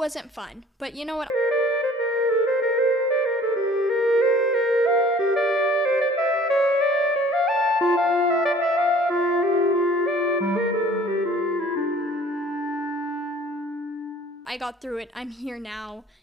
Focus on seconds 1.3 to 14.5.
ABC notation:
X:1
M:4/4
L:1/16
Q:1/4=92
K:Bb
V:1 name="Clarinet"
B d2 c B2 A c B c2 d B A G2 | [K:Dm] B2 c2 B2 f2 G d3 c d e2 | ^c2 d2 c f a2 F f2 e d e f2 | F2 G2 F2 d2 G, B A2 G F2 E |
D12- D2 z2 |]